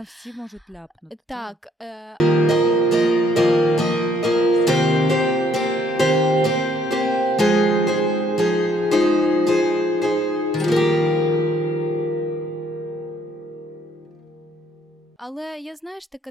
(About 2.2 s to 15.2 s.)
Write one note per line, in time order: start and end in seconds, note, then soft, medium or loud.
2.20 2.47 D#3 medium
2.20 2.48 F3 medium
2.20 2.48 G3 medium
2.20 2.48 A#3 medium
2.20 2.48 A#4 medium
2.20 2.48 D#5 medium
2.49 2.90 F3 soft
2.49 2.91 A#3 soft
2.49 2.91 A#4 soft
2.49 2.92 D#5 medium
2.91 3.35 F3 soft
2.91 3.35 A#3 medium
2.91 3.35 A#4 medium
2.91 3.35 D#5 medium
3.36 3.80 D#3 medium
3.36 3.76 F3 medium
3.36 3.80 G3 medium
3.36 3.77 A#3 medium
3.36 3.78 A#4 medium
3.36 3.78 D#5 medium
3.78 4.22 F3 medium
3.78 4.22 A#3 medium
3.78 4.22 A#4 medium
3.78 4.21 D#5 medium
4.23 4.67 F3 soft
4.23 4.66 A#3 soft
4.23 4.67 A#4 medium
4.23 4.66 D#5 soft
4.67 5.10 C3 medium
4.67 5.11 D#3 medium
4.67 5.10 A#3 medium
4.67 5.10 C4 medium
4.67 5.09 G4 medium
4.67 5.08 C5 medium
5.09 5.53 A#3 soft
5.09 5.52 C4 soft
5.09 5.53 G4 soft
5.09 5.54 C5 medium
5.54 5.99 A#3 medium
5.54 5.99 C4 medium
5.54 5.98 G4 medium
5.54 5.98 C5 medium
5.99 6.46 C3 soft
5.99 6.46 D#3 medium
5.99 6.44 A#3 medium
5.99 6.43 C4 medium
5.99 6.44 G4 medium
5.99 6.45 C5 medium
6.44 6.90 A#3 soft
6.44 6.91 C4 medium
6.44 6.91 G4 medium
6.44 6.89 C5 medium
6.91 7.39 A#3 soft
6.91 7.39 C4 soft
6.91 7.40 G4 soft
6.91 7.38 C5 soft
7.39 7.88 F3 medium
7.39 7.88 G#3 medium
7.39 7.88 D#4 medium
7.39 7.87 G#4 medium
7.39 7.86 C5 medium
7.87 8.38 D#4 soft
7.87 8.38 G#4 soft
7.87 8.38 C5 soft
8.38 8.91 F3 soft
8.38 8.91 D#4 medium
8.38 8.91 G#4 medium
8.38 8.90 C5 medium
8.91 9.45 F3 soft
8.91 9.46 G#3 soft
8.91 9.46 D#4 medium
8.91 9.46 G#4 medium
8.91 9.45 C5 medium
9.47 10.03 F3 soft
9.47 10.03 D#4 medium
9.47 10.02 G#4 medium
9.47 10.00 C5 medium
10.02 10.62 D#4 soft
10.02 10.62 G#4 soft
10.02 10.61 C5 soft
10.54 14.04 D#3 medium
10.60 14.10 G3 medium
10.64 14.14 F3 medium
10.68 14.18 A#3 medium
10.68 14.22 A#4 medium
10.76 14.26 G4 medium